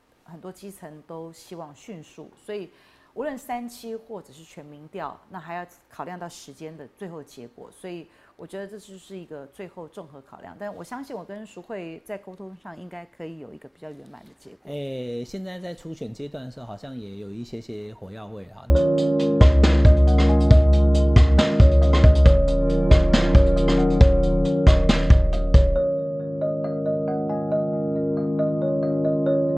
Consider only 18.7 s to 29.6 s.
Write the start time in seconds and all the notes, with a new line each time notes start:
Already playing: D#3 C#4 F4 A#4
18.75 G#3 C#5, closed hi-hat
18.98 closed hi-hat
19.19 closed hi-hat
19.41 C#2 D#5, kick, cross-stick, closed hi-hat
19.63 F5, snare, closed hi-hat
19.85 C#2 D#5, kick, closed hi-hat
19.96 closed hi-hat
20.07 F#5, closed hi-hat
20.18 cross-stick
20.29 G#5, closed hi-hat
20.40 closed hi-hat
20.51 C#2 D#5, kick, closed hi-hat
20.73 closed hi-hat
20.94 closed hi-hat
21.16 C#2 F5, kick, cross-stick, closed hi-hat
21.38 D#5, snare, closed hi-hat
21.60 C#2 C#5, kick, closed hi-hat
21.71 closed hi-hat
21.82 F5, closed hi-hat
21.93 cross-stick
22.04 C#2 D#5, kick, closed hi-hat
22.15 closed hi-hat
22.25 D#1 D#3 F#3 C#4 F4 A#4 C#5, kick, closed hi-hat
22.48 closed hi-hat
22.69 closed hi-hat
22.91 D#1 D#5, kick, cross-stick, closed hi-hat
23.13 F5, snare, closed hi-hat
23.35 D#1 C#5, kick, closed hi-hat
23.46 closed hi-hat
23.57 F5, closed hi-hat
23.68 cross-stick
23.78 F#5, closed hi-hat
23.90 closed hi-hat
24.01 D#1 C#5, kick, closed hi-hat
24.23 closed hi-hat
24.45 closed hi-hat
24.67 D#1 D#5, kick, cross-stick, closed hi-hat
24.88 snare, closed hi-hat
25.10 D#1, kick, closed hi-hat
25.32 F5, closed hi-hat
25.54 D#1 C#5, kick, closed hi-hat
25.76 D#3 G#3 C#4 F4 A#4 C#5
26.41 D#5
26.64 F5
26.86 D#5
27.08 F#5
27.29 G#5
27.52 D#5
28.17 F5
28.39 D#5
28.62 C#5
28.83 F5
29.05 D#5
29.26 F#3 A#4 C#5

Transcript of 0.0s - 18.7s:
很多基层都希望迅速，所以无论三期或者是全民调，那还要考量到时间的最后结果。所以我觉得这就是一个最后综合考量。但我相信我跟淑慧在沟通上应该可以有一个比较圆满的结果。诶，现在在初选阶段的时候，好像也有一些些火药味哈。